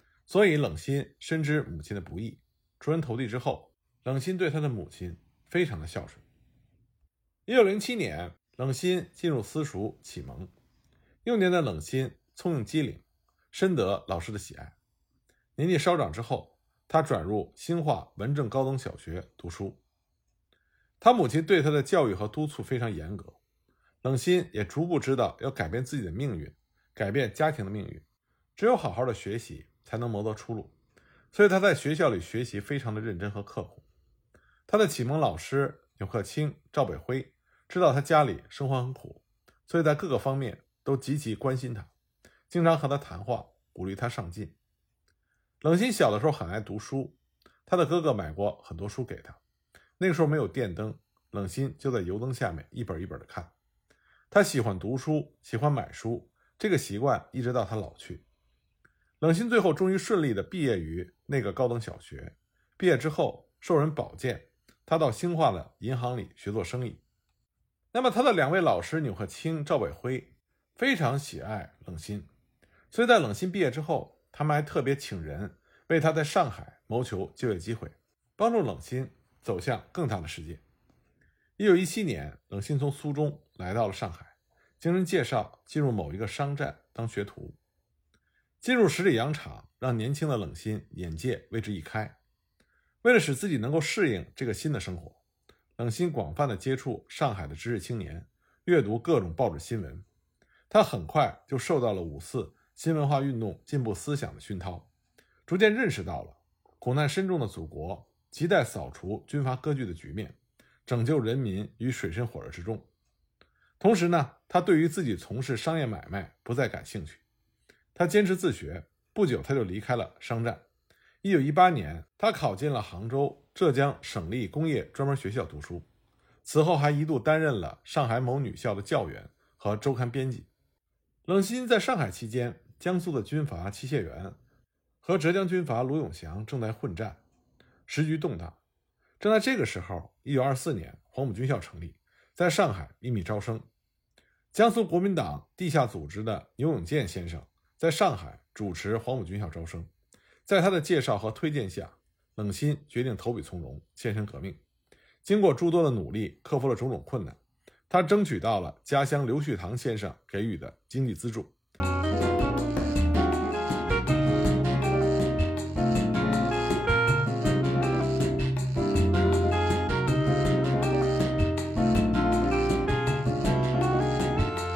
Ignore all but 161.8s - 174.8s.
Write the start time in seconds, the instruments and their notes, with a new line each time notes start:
Already playing: upright bass F2, baritone saxophone B2, alto saxophone C#4
161.83 high bongo, high conga, long guiro, claves, maracas
162.02 baritone saxophone C3, alto saxophone D#4, high conga, maracas
162.11 grand piano G#3 B3 D#4 F4
162.20 baritone saxophone B2, alto saxophone F4, high bongo, high conga, short guiro, maracas
162.39 upright bass A#1, baritone saxophone B2, alto saxophone C#4, high bongo, high conga, short guiro, claves, maracas
162.52 baritone saxophone B2, alto saxophone C#4
162.57 baritone saxophone A#2, alto saxophone D4, high bongo, high conga, long guiro, maracas
162.77 upright bass D2, low bongo, high conga, maracas
162.95 upright bass D#2, low bongo, high conga, short guiro, claves, maracas
163.14 baritone saxophone D#3, grand piano G#3 C4 D4 F4, alto saxophone F#4, low bongo, high conga, short guiro, maracas
163.32 high bongo, high conga, long guiro, maracas
163.41 grand piano G#3 C#4 F4 G#4
163.52 baritone saxophone F3, alto saxophone G#4, high conga, claves, maracas
163.70 high bongo, high conga, short guiro, maracas
163.89 upright bass A#1, baritone saxophone F#3, alto saxophone A#4, high bongo, short guiro, maracas
164.07 baritone saxophone A#2, alto saxophone D#4, high bongo, high conga, low conga, long guiro, claves, maracas
164.26 grand piano G#3 C#4 F4 G#4, high bongo, high conga, low conga, maracas
164.44 upright bass C2, high bongo, low bongo, high conga, short guiro, maracas
164.64 baritone saxophone C#3, alto saxophone F4, high bongo, high conga, short guiro, maracas
164.72 grand piano G#3 C#4 F4 G#4
164.82 baritone saxophone D#3, alto saxophone G4, high bongo, high conga, long guiro, claves, maracas
164.92 grand piano A#3 D#4 G4 D5
165.01 baritone saxophone C3, alto saxophone D#4, high conga, maracas
165.20 high bongo, high conga, short guiro, maracas
165.38 upright bass F2, high bongo, high conga, short guiro, claves, maracas
165.57 high bongo, high conga, long guiro, maracas
165.76 upright bass C2, grand piano A3 C4 D#4 F4, high bongo, high conga, maracas
165.95 upright bass A#1, high bongo, low bongo, high conga, short guiro, claves, maracas
166.14 baritone saxophone C#3, alto saxophone F4, high bongo, high conga, short guiro, maracas
166.23 grand piano A3 C4 D#4 F4
166.33 high bongo, long guiro, maracas
166.41 grand piano G#3 C4 C#4 F4
166.51 baritone saxophone F3, alto saxophone G#4, high conga, claves, maracas
166.70 high bongo, high conga, short guiro, maracas
166.87 upright bass A#2, baritone saxophone F3, alto saxophone A#4, high bongo, short guiro, maracas
167.07 high bongo, high conga, low conga, long guiro, claves, maracas
167.26 grand piano G#3 C4 C#4 F4, high bongo, maracas
167.43 upright bass C2, baritone saxophone C3, alto saxophone D#4, high bongo, low bongo, high conga, short guiro, maracas
167.63 baritone saxophone C#3, alto saxophone F4, high bongo, high conga, short guiro, maracas
167.73 grand piano G#3 C4 C#4 F4
167.82 baritone saxophone E3, alto saxophone G4, high bongo, long guiro, claves, maracas
167.92 grand piano G3 A#3 D4 E4
168.01 baritone saxophone C3, alto saxophone E4, high conga, maracas
168.20 high bongo, high conga, short guiro, maracas
168.38 upright bass C2, high bongo, high conga, short guiro, claves, maracas
168.57 high bongo, high conga, long guiro, maracas
168.75 upright bass E2, grand piano G3 A#3 D4 E4, high bongo, high conga, maracas
168.94 upright bass F2, high bongo, low bongo, high conga, short guiro, claves, maracas
169.13 baritone saxophone C3, alto saxophone F4, high bongo, high conga, short guiro, maracas
169.23 grand piano G3 A#3 D4 E4
169.33 high bongo, high conga, long guiro, maracas
169.42 grand piano G#3 C4 D#4 F4
169.51 baritone saxophone F3, alto saxophone G#4, high conga, claves, maracas
169.70 high bongo, high conga, short guiro, maracas
169.88 upright bass C2, baritone saxophone F#3, alto saxophone A#4, high bongo, short guiro, maracas
170.07 baritone saxophone C3, alto saxophone D#4, high bongo, high conga, low conga, long guiro, claves, maracas
170.26 grand piano G#3 C4 D#4 F4, high bongo, high conga, low conga, maracas
170.45 upright bass C2, high bongo, low bongo, high conga, short guiro, maracas
170.64 baritone saxophone C#3, alto saxophone F4, high bongo, short guiro, maracas
170.73 grand piano G#3 C4 D#4 G#4
170.83 baritone saxophone D#3, alto saxophone G4, high bongo, high conga, long guiro, claves, maracas
170.91 grand piano A#3 D#4 G4 D5
171.02 baritone saxophone C3, alto saxophone D#4, high conga, maracas
171.20 high bongo, high conga, short guiro, maracas
171.38 upright bass F2, high bongo, high conga, short guiro, claves, maracas
171.57 high bongo, high conga, long guiro, maracas
171.76 upright bass C2, grand piano A3 C4 D#4 F4, high bongo, high conga, maracas
171.94 upright bass A#1, high bongo, low bongo, high conga, short guiro, claves, maracas
172.13 baritone saxophone D3, alto saxophone F4, high bongo, high conga, short guiro, maracas
172.23 grand piano A3 C4 D#4 F4
172.32 high bongo, high conga, long guiro, maracas
172.41 grand piano G3 C4 D4 F4
172.51 baritone saxophone D3, alto saxophone G4, high conga, claves, maracas
172.69 high bongo, high conga, short guiro, maracas
172.88 upright bass B1, baritone saxophone F3, alto saxophone G#4, high bongo, short guiro, maracas
173.07 high bongo, high conga, low conga, long guiro, claves, maracas
173.25 grand piano G#3 C#4 D4 F4, high bongo, high conga, low conga, maracas
173.43 upright bass C2, baritone saxophone B2, alto saxophone E4, high bongo, low bongo, high conga, short guiro, maracas
173.63 high bongo, short guiro, maracas
173.72 grand piano G#3 C#4 D4 F4
173.81 baritone saxophone D#3, alto saxophone F#4, high bongo, long guiro, claves, maracas
173.91 grand piano A#3 D4 D#4 F#4
174.00 baritone saxophone D#3, alto saxophone G#4, high conga, maracas
174.20 high bongo, high conga, short guiro, maracas
174.38 upright bass F2, baritone saxophone F3, alto saxophone A4, high bongo, short guiro, claves, maracas
174.57 high bongo, high conga, long guiro, maracas